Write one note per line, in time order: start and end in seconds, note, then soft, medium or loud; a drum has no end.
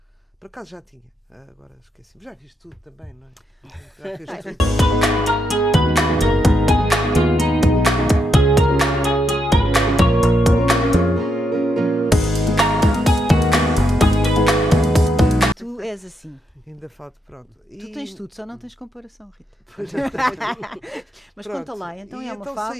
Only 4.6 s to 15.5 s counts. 4.60 5.70 G#1 medium
4.60 5.23 G#2 medium
4.60 4.91 G#3 medium
4.60 4.87 B3 medium
4.60 4.92 B3 medium
4.60 4.87 D#4 medium
4.60 4.91 D#4 medium
4.60 4.87 G#4 medium
4.60 4.89 G#4 medium
4.79 5.24 B4 medium
4.79 kick medium
4.79 closed hi-hat medium
4.91 5.16 G#3 soft
4.91 5.64 B3 medium
4.91 5.15 B3 soft
4.91 5.64 D#4 medium
4.91 5.14 D#4 medium
4.91 5.13 G#4 medium
4.91 5.64 G#4 medium
5.03 snare medium
5.03 clap medium
5.03 closed hi-hat medium
5.14 5.48 G#3 soft
5.14 5.50 B3 soft
5.14 5.51 D#4 soft
5.14 5.50 G#4 soft
5.26 5.50 A#4 medium
5.26 closed hi-hat medium
5.49 5.85 G#3 medium
5.49 5.86 B3 medium
5.49 5.85 D#4 medium
5.49 5.74 G#4 medium
5.49 5.84 G#4 medium
5.49 closed hi-hat loud
5.74 6.18 D#2 medium
5.74 6.36 B3 medium
5.74 6.36 D#4 medium
5.74 6.36 F#4 medium
5.74 6.22 B4 loud
5.74 kick medium
5.74 closed hi-hat medium
5.85 6.10 G#3 soft
5.85 6.09 B3 soft
5.85 6.09 D#4 medium
5.85 6.08 G#4 medium
5.97 snare medium
5.97 clap medium
5.97 closed hi-hat medium
6.09 6.46 G#2 medium
6.09 6.46 D#3 medium
6.09 6.43 G#3 medium
6.09 6.44 B3 medium
6.09 6.45 D#4 medium
6.09 6.45 G#4 medium
6.21 6.43 F#1 medium
6.21 6.69 A#4 medium
6.21 closed hi-hat medium
6.44 7.12 G#1 medium
6.44 7.12 G#2 medium
6.44 6.80 G#3 medium
6.44 6.65 B3 medium
6.44 6.81 B3 medium
6.44 6.65 D#4 medium
6.44 6.80 D#4 medium
6.44 6.66 G#4 medium
6.44 6.78 G#4 medium
6.44 kick medium
6.44 closed hi-hat medium
6.68 7.10 B3 medium
6.68 7.10 D#4 medium
6.68 7.10 G#4 medium
6.68 7.17 G#4 medium
6.68 kick medium
6.68 closed hi-hat medium
6.80 7.05 G#3 medium
6.80 7.04 B3 medium
6.80 7.03 D#4 medium
6.80 7.02 G#4 medium
6.91 snare medium
6.91 clap medium
6.91 closed hi-hat medium
7.03 7.37 G#3 soft
7.03 7.39 B3 soft
7.03 7.39 D#4 soft
7.03 7.39 G#4 medium
7.15 7.60 D#2 medium
7.15 7.98 B3 medium
7.15 7.99 D#4 medium
7.15 7.39 F4 medium
7.15 7.99 G#4 medium
7.15 closed hi-hat medium
7.38 7.74 G#3 medium
7.38 7.75 B3 medium
7.38 8.06 D#4 medium
7.38 7.74 D#4 medium
7.38 7.73 G#4 medium
7.38 closed hi-hat loud
7.63 8.07 B1 medium
7.63 kick medium
7.63 closed hi-hat soft
7.74 7.98 G#3 soft
7.74 7.98 B3 soft
7.74 7.97 D#4 soft
7.74 7.97 G#4 medium
7.86 snare loud
7.86 clap medium
7.86 closed hi-hat medium
7.98 8.35 G#2 medium
7.98 8.35 D#3 medium
7.98 8.32 G#3 medium
7.98 8.34 B3 medium
7.98 8.34 D#4 medium
7.98 8.34 G#4 medium
8.09 kick medium
8.09 closed hi-hat medium
8.33 9.48 C#2 medium
8.33 9.01 C#3 medium
8.33 8.69 G#3 medium
8.33 8.65 C#4 medium
8.33 8.70 C#4 medium
8.33 8.65 F4 medium
8.33 8.69 F4 medium
8.33 8.65 G#4 medium
8.33 8.56 G#4 medium
8.33 8.67 G#4 medium
8.33 kick medium
8.33 closed hi-hat medium
8.57 9.05 A#4 medium
8.57 kick medium
8.57 closed hi-hat medium
8.69 9.42 C#4 medium
8.69 8.94 C#4 soft
8.69 9.42 F4 medium
8.69 8.94 F4 medium
8.69 8.75 G4 medium
8.69 8.92 G#4 medium
8.76 9.45 G#4 medium
8.81 snare loud
8.81 clap medium
8.81 closed hi-hat medium
8.93 9.28 C#4 soft
8.93 9.29 F4 soft
8.93 9.28 G#4 medium
9.04 9.28 G#4 medium
9.04 closed hi-hat medium
9.28 9.64 G#3 medium
9.28 9.64 C#4 medium
9.28 9.63 F4 medium
9.28 9.51 G#4 medium
9.28 9.61 G#4 medium
9.28 closed hi-hat loud
9.52 9.96 G#1 medium
9.52 9.97 C#4 medium
9.52 9.98 F4 medium
9.52 9.96 B4 loud
9.52 10.00 A#5 medium
9.52 kick medium
9.52 closed hi-hat medium
9.63 9.87 C#4 soft
9.63 9.87 F4 soft
9.63 9.86 G#4 medium
9.75 snare loud
9.75 clap medium
9.75 closed hi-hat medium
9.87 9.99 C#3 medium
9.87 9.99 G#3 medium
9.87 9.99 C#4 medium
9.87 9.99 F4 medium
9.87 9.99 G#4 medium
9.98 10.21 A#1 loud
9.98 10.58 A#2 medium
9.98 10.66 A#2 medium
9.98 10.58 F3 medium
9.98 10.58 A#3 loud
9.98 10.41 C#4 medium
9.98 10.58 C#4 medium
9.98 10.41 F4 medium
9.98 10.57 F4 medium
9.98 10.41 A#4 medium
9.98 10.56 A#4 medium
9.98 11.85 C#5 medium
9.98 kick loud
9.98 closed hi-hat medium
10.23 10.90 A#1 medium
10.23 closed hi-hat medium
10.46 10.52 C4 medium
10.46 10.88 F4 medium
10.46 10.88 A#4 medium
10.46 kick medium
10.46 closed hi-hat medium
10.52 10.91 C#4 medium
10.57 10.83 A#3 soft
10.57 10.82 C#4 medium
10.57 10.81 F4 medium
10.57 10.80 A#4 medium
10.69 snare loud
10.69 clap medium
10.69 closed hi-hat medium
10.81 11.15 A#3 soft
10.81 11.16 C#4 soft
10.81 11.17 F4 medium
10.81 11.17 A#4 medium
10.93 11.16 F2 medium
10.93 11.77 C#4 medium
10.93 11.77 F4 medium
10.93 11.77 G#4 medium
10.93 closed hi-hat medium
11.16 11.52 A#3 medium
11.16 11.53 C#4 medium
11.16 11.52 F4 medium
11.16 11.51 A#4 medium
11.52 11.76 A#3 soft
11.52 11.76 C#4 medium
11.52 11.75 F4 medium
11.52 11.75 A#4 medium
11.76 12.10 A#2 medium
11.76 12.11 F3 medium
11.76 12.12 A#3 medium
11.76 12.12 C#4 medium
11.76 12.12 F4 medium
11.76 12.12 A#4 medium
12.11 13.26 G#1 medium
12.11 12.82 G#2 medium
12.11 12.79 G#2 medium
12.11 12.83 D#3 medium
12.11 12.43 G#3 medium
12.11 12.81 G#3 medium
12.11 12.43 B3 medium
12.11 12.81 B3 loud
12.11 12.43 D#4 medium
12.11 12.83 D#4 medium
12.11 12.43 G#4 loud
12.11 12.85 G#4 medium
12.11 kick loud
12.11 crash medium
12.11 ride medium
12.24 ride soft
12.35 ride medium
12.47 12.78 G#3 medium
12.47 12.78 B3 medium
12.47 12.79 D#4 medium
12.47 12.79 G#4 medium
12.47 ride soft
12.59 13.07 A#4 loud
12.59 snare loud
12.59 clap medium
12.59 ride medium
12.82 12.94 G#3 medium
12.82 13.24 G#3 medium
12.82 13.24 B3 medium
12.82 12.94 B3 medium
12.82 13.24 D#4 medium
12.82 12.93 D#4 medium
12.82 13.25 G#4 medium
12.82 12.92 G#4 medium
12.82 kick medium
12.82 ride medium
12.93 13.28 G#3 soft
12.93 13.29 B3 medium
12.93 13.30 D#4 medium
12.93 13.29 G#4 medium
12.93 ride soft
13.06 13.31 G#4 loud
13.06 kick medium
13.06 ride medium
13.18 ride soft
13.29 13.74 D#2 medium
13.29 13.51 G#3 medium
13.29 13.92 G#3 medium
13.29 13.36 A#3 soft
13.29 13.53 B3 medium
13.29 13.93 D#4 medium
13.29 13.54 D#4 medium
13.29 13.75 F#4 medium
13.29 13.55 G#4 medium
13.29 13.93 A#4 medium
13.29 kick medium
13.29 ride soft
13.36 13.95 B3 medium
13.42 ride soft
13.53 13.75 G#3 medium
13.53 13.76 B3 medium
13.53 13.77 D#4 medium
13.53 13.78 G#4 medium
13.53 snare medium
13.53 clap medium
13.53 ride medium
13.76 13.99 F#1 medium
13.76 14.00 G#3 medium
13.76 14.00 B3 medium
13.76 14.01 D#4 medium
13.76 14.01 G#4 medium
13.76 ride medium
13.89 ride soft
14.00 14.68 G#1 medium
14.00 14.71 G#2 medium
14.00 14.68 G#2 medium
14.00 14.72 D#3 medium
14.00 14.32 G#3 medium
14.00 14.70 G#3 medium
14.00 14.32 B3 medium
14.00 14.71 B3 medium
14.00 14.32 D#4 medium
14.00 14.72 D#4 medium
14.00 14.32 G#4 medium
14.00 14.25 G#4 medium
14.00 14.73 G#4 loud
14.00 kick medium
14.00 ride medium
14.13 ride soft
14.24 15.52 B4 loud
14.24 ride medium
14.36 14.68 G#3 medium
14.36 14.68 B3 medium
14.36 14.68 D#4 medium
14.36 14.68 G#4 medium
14.36 ride soft
14.48 snare loud
14.48 clap medium
14.48 ride medium
14.71 15.16 D#2 loud
14.71 14.83 G#3 medium
14.71 15.14 G#3 medium
14.71 14.84 B3 medium
14.71 15.14 B3 medium
14.71 15.14 D#4 medium
14.71 14.83 D#4 medium
14.71 15.14 G#4 medium
14.71 14.82 G#4 medium
14.71 kick medium
14.71 ride medium
14.83 15.17 G#3 medium
14.83 15.18 B3 medium
14.83 15.19 D#4 medium
14.83 15.19 G#4 medium
14.83 ride soft
14.95 kick medium
14.95 ride medium
15.07 ride soft
15.18 15.52 B1 medium
15.18 15.41 G#3 medium
15.18 15.52 G#3 medium
15.18 15.52 B3 medium
15.18 15.42 B3 medium
15.18 15.52 D#4 medium
15.18 15.43 D#4 medium
15.18 15.52 F#4 medium
15.18 15.44 G#4 medium
15.18 kick medium
15.18 ride soft
15.31 ride soft
15.42 15.52 G#3 medium
15.42 15.52 B3 medium
15.42 15.52 D#4 medium
15.42 15.52 G#4 medium
15.42 snare loud
15.42 clap medium
15.42 ride medium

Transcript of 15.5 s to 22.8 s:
tu és assim. Ainda falta, pronto. Tu E- tens tudo, só não tens comparação, Rita. Pois já. Mas Pronto. conta lá, então e é uma então fábula.